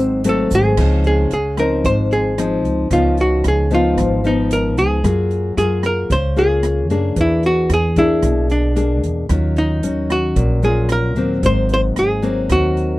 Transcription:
Already playing: upright bass G#1, nylon-string guitar G#2 F#3 C4, hollow-body jazz guitar C4 C5
0.24 nylon-string guitar F#3 A3 C4, closed hi-hat
0.29 hollow-body jazz guitar A4
0.51 upright bass G#1, kick, closed hi-hat, shaker
0.55 hollow-body jazz guitar G#4
0.77 upright bass C#2, nylon-string guitar C#3 F3 C4 D#4, kick, cross-stick, crash
1.04 hollow-body jazz guitar G#4, closed hi-hat
1.31 upright bass C#2, hollow-body jazz guitar G#4, closed hi-hat
1.57 nylon-string guitar F3 C4 D#4, hollow-body jazz guitar A#4, cross-stick, closed hi-hat
1.84 upright bass G#1, nylon-string guitar G#2, hollow-body jazz guitar C5, kick, closed hi-hat
2.12 hollow-body jazz guitar G#4, closed hi-hat
2.38 nylon-string guitar F3 C4 D#4, cross-stick, closed hi-hat
2.64 upright bass C#2, closed hi-hat
2.90 upright bass C#2, nylon-string guitar C#3 F3 B3 D#4, hollow-body jazz guitar F4, kick, closed hi-hat
3.17 hollow-body jazz guitar F#4, closed hi-hat
3.44 upright bass C#2, cross-stick, closed hi-hat
3.48 hollow-body jazz guitar G#4
3.71 nylon-string guitar F3 B3 D#4, hollow-body jazz guitar F4, closed hi-hat
3.97 upright bass G#1, nylon-string guitar G#2, kick, cross-stick, closed hi-hat
4.24 nylon-string guitar F3 B3 D#4, hollow-body jazz guitar D#4, closed hi-hat
4.51 hollow-body jazz guitar A#4, closed hi-hat
4.77 upright bass C#2, hollow-body jazz guitar G#4, closed hi-hat
5.04 upright bass F#2, nylon-string guitar F#3 A#3 F4 G#4, kick, cross-stick, closed hi-hat
5.31 closed hi-hat
5.57 upright bass F#2, nylon-string guitar A#3 F4 G#4, hollow-body jazz guitar G#4, closed hi-hat
5.83 hollow-body jazz guitar A#4, cross-stick, closed hi-hat
6.10 upright bass C#2, nylon-string guitar C#3, hollow-body jazz guitar C5, kick, closed hi-hat
6.36 nylon-string guitar A#3 F4 G#4, hollow-body jazz guitar G#4, closed hi-hat
6.63 cross-stick, closed hi-hat
6.90 upright bass F#2, nylon-string guitar A#3 D4 G#4, closed hi-hat
7.16 upright bass E2, nylon-string guitar E3, kick, closed hi-hat
7.21 hollow-body jazz guitar E4
7.43 hollow-body jazz guitar F#4, closed hi-hat
7.70 upright bass E2, cross-stick, closed hi-hat
7.74 hollow-body jazz guitar G#4
7.96 nylon-string guitar A#3 D4 G#4, hollow-body jazz guitar E4, kick, closed hi-hat
8.22 upright bass B1, nylon-string guitar B2, kick, cross-stick, closed hi-hat
8.50 hollow-body jazz guitar D4, closed hi-hat
8.76 nylon-string guitar A#3 D4 G#4, closed hi-hat
9.03 upright bass E2, closed hi-hat
9.29 upright bass D#2, nylon-string guitar D#3 F#3 C#4 F4, kick, cross-stick, closed hi-hat
9.56 hollow-body jazz guitar D#4, closed hi-hat
9.83 upright bass D#2, nylon-string guitar F#3 C#4, closed hi-hat
10.10 hollow-body jazz guitar F#4, cross-stick, closed hi-hat
10.36 upright bass A#1, nylon-string guitar A#2, kick, closed hi-hat
10.62 nylon-string guitar F#3 C#4 F4, hollow-body jazz guitar G#4, closed hi-hat
10.89 hollow-body jazz guitar A#4, cross-stick, closed hi-hat
11.16 upright bass D#2, nylon-string guitar F#3 A#3 C4, closed hi-hat
11.43 upright bass G#1, nylon-string guitar G#2, hollow-body jazz guitar C5, kick, closed hi-hat
11.69 closed hi-hat
11.74 hollow-body jazz guitar C5
11.96 upright bass G#1, hollow-body jazz guitar G#4, cross-stick, closed hi-hat
12.22 nylon-string guitar F#3 A#3 C4, closed hi-hat
12.49 upright bass D#2, nylon-string guitar D#3, hollow-body jazz guitar F#4, kick, cross-stick, closed hi-hat
12.77 closed hi-hat

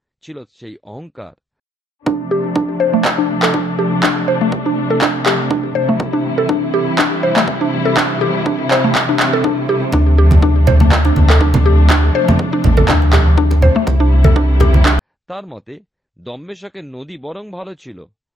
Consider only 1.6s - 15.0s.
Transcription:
2.06 string section C3 F3 A3 D4, synth pluck D4, kick
2.31 synth pluck G4
2.56 synth pluck D4, kick
2.80 synth pluck C5
2.93 synth pluck A3
3.05 kick, clap
3.18 synth pluck D4
3.42 synth pluck A4, clap
3.54 synth pluck D4, kick
3.79 synth pluck G4
4.03 synth pluck D4, kick, clap
4.28 synth pluck C5
4.41 synth pluck A3
4.52 kick
4.66 synth pluck D4
4.90 synth pluck A4
5.01 synth pluck D4, kick, clap
5.26 synth pluck G4, clap
5.51 synth pluck D4, kick
5.75 synth pluck C5
5.89 synth pluck A3
6.00 string section E3 G3 E4, kick
6.13 synth pluck D4
6.38 synth pluck A4
6.49 synth pluck D4, kick
6.74 synth pluck G4
6.98 synth pluck D4, kick, clap
7.23 synth pluck C5
7.36 synth pluck A3, clap
7.48 kick
7.61 synth pluck D4
7.85 synth pluck A4
7.97 synth pluck D4, kick, clap
8.21 synth pluck G4
8.46 synth pluck D4, kick
8.71 synth pluck C5, clap
8.84 synth pluck A3
8.95 kick, clap
9.09 synth pluck D4
9.20 clap
9.33 synth pluck A4
9.44 synth pluck D4, kick
9.69 synth pluck G4
9.92 sub bass D2, string section F3 A3 D4, synth pluck D4, kick, muted conga
10.18 synth pluck G4
10.31 muted conga, high conga
10.42 synth pluck D4, kick
10.67 synth pluck C5, muted conga, low conga
10.80 synth pluck A3, high conga
10.92 kick, clap
11.05 synth pluck D4, muted conga
11.16 sub bass D2, high conga
11.30 synth pluck A4, clap
11.41 synth pluck D4, kick
11.54 muted conga, high conga, low conga
11.66 synth pluck G4
11.90 synth pluck D4, kick, clap, muted conga
12.15 synth pluck C5
12.28 synth pluck A3, muted conga, high conga
12.39 kick
12.53 synth pluck D4
12.64 sub bass A1, muted conga, low conga
12.77 synth pluck A4, high conga
12.88 sub bass D2, synth pluck D4, kick, clap, low conga
13.02 muted conga
13.13 synth pluck G4, clap, low conga
13.37 synth pluck D4, kick
13.51 muted conga
13.62 synth pluck C5, low conga
13.76 synth pluck A3
13.87 sub bass C2, string section C3 E3 G3 E4, kick, muted conga
14.00 synth pluck D4
14.24 synth pluck A4, muted conga, high conga
14.36 synth pluck D4, kick
14.60 synth pluck G4, muted conga, low conga
14.74 high conga
14.85 synth pluck D4, kick, clap

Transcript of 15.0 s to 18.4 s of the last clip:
তার মতে দম্মেশকের নদী বরং ভালো ছিল,